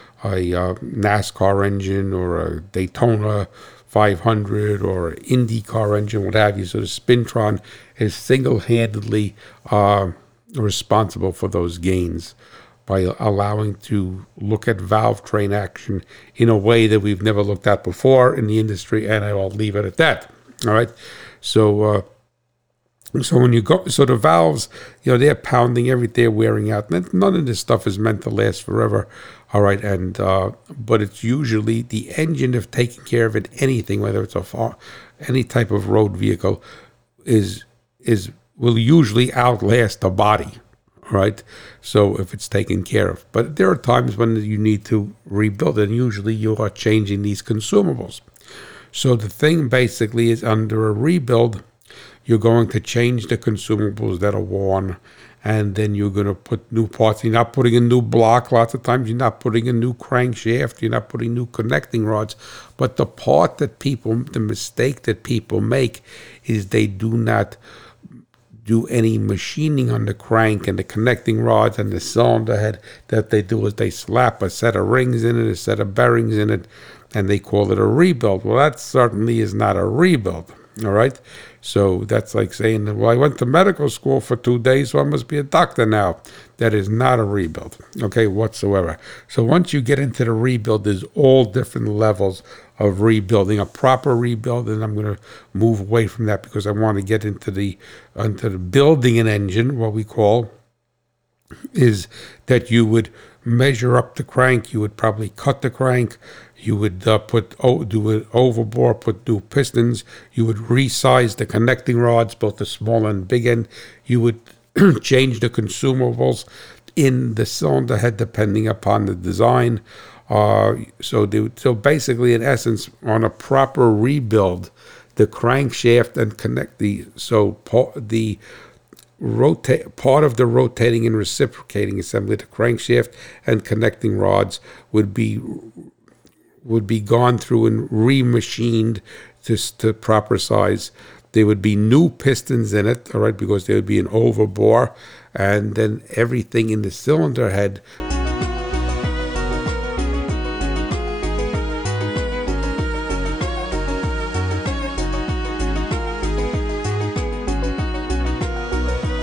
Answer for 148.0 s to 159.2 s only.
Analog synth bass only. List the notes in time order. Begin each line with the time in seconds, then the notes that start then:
148.10 B1
148.73 B1
149.35 F#1
149.97 B1
150.60 G#1
151.23 G#1
151.85 G#2
152.47 G#1
153.10 F#1
153.72 F#1
154.34 F#2
154.97 F#1
155.60 G#1
156.22 G#1
156.85 G#2
157.47 G#1
158.10 B1
158.73 B1